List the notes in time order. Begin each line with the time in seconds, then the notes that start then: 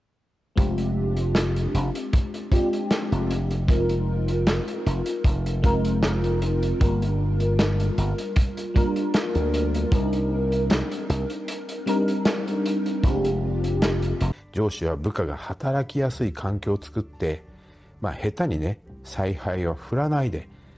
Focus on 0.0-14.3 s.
0.56 F1 G#3 C4 D4 F4 G4, kick, closed hi-hat
0.78 closed hi-hat
1.17 closed hi-hat
1.35 snare, closed hi-hat
1.56 closed hi-hat
1.74 F1, closed hi-hat
1.95 closed hi-hat
2.13 kick, closed hi-hat
2.34 closed hi-hat
2.51 G#3 C4 D4 F4 G4, kick, closed hi-hat
2.73 closed hi-hat
2.91 snare, closed hi-hat
3.12 F1, closed hi-hat
3.30 closed hi-hat
3.51 closed hi-hat
3.68 G#3 C4 D#4 F4 A#4, kick, closed hi-hat
3.89 closed hi-hat
4.28 closed hi-hat
4.47 snare, closed hi-hat
4.68 closed hi-hat
4.86 F1, closed hi-hat
5.06 closed hi-hat
5.24 F1, kick, closed hi-hat
5.46 closed hi-hat
5.62 G#3 C4 D#4 F4 A#4, kick, closed hi-hat
5.85 closed hi-hat
6.03 snare, closed hi-hat
6.24 closed hi-hat
6.42 closed hi-hat
6.63 closed hi-hat
6.79 G1 G3 A#3 D4 F4 A#4, kick, closed hi-hat
7.02 closed hi-hat
7.40 closed hi-hat
7.59 snare, closed hi-hat
7.80 closed hi-hat
7.98 G1, closed hi-hat
8.18 closed hi-hat
8.36 kick, closed hi-hat
8.57 closed hi-hat
8.74 G3 A#3 D4 F4 A#4, kick, closed hi-hat
8.96 closed hi-hat
9.14 snare, closed hi-hat
9.35 D2, closed hi-hat
9.54 closed hi-hat
9.74 closed hi-hat
9.91 C2 G3 C4 D4 D#4 A#4, kick, closed hi-hat
10.13 closed hi-hat
10.52 closed hi-hat
10.70 snare, closed hi-hat
10.91 closed hi-hat
11.09 C2, closed hi-hat
11.30 closed hi-hat
11.48 closed hi-hat
11.69 closed hi-hat
11.86 G3 C4 D4 D#4 A#4, closed hi-hat
12.08 closed hi-hat
12.25 snare, closed hi-hat
12.48 closed hi-hat
12.66 closed hi-hat
12.86 closed hi-hat
13.03 F1 G#3 C4 D4 F4 G4, kick, closed hi-hat
13.25 closed hi-hat
13.64 closed hi-hat
13.82 snare, closed hi-hat
14.02 closed hi-hat
14.21 F1, closed hi-hat